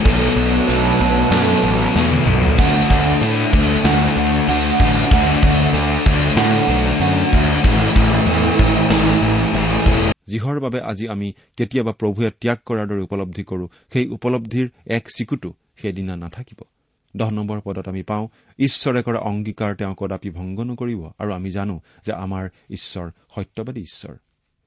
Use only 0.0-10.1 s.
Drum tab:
CC |x-x-x-x-x-x-----|x-x-x-x-x-x-x-x-|x-x-x-x-x-x-x-x-|x-x-x-x-x-x-x-x-|
SD |--------o---o---|--------o-------|--------o-------|--------o-------|
T1 |-------------o--|----------------|----------------|----------------|
T2 |--------------o-|----------------|----------------|----------------|
FT |---------------o|----------------|----------------|----------------|
BD |o---------------|o-o---o-------o-|o-o---o-------o-|o-o---o-------o-|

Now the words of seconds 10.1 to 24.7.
যিহৰ বাবে আজি আমি কেতিয়াবা প্ৰভুৱে ত্যাগ কৰাৰ দৰে উপলব্ধি কৰো সেই উপলব্ধিৰ এক চিকুটো সেইদিনা নাথাকিব। দহ নম্বৰ পদত আমি পাওঁ ঈশ্বৰে কৰা অংগীকাৰ তেওঁ কদাপি ভংগ নকৰিব আৰু আমি জানো যে আমাৰ ঈশ্বৰ সত্যবাদী ঈশ্বৰ।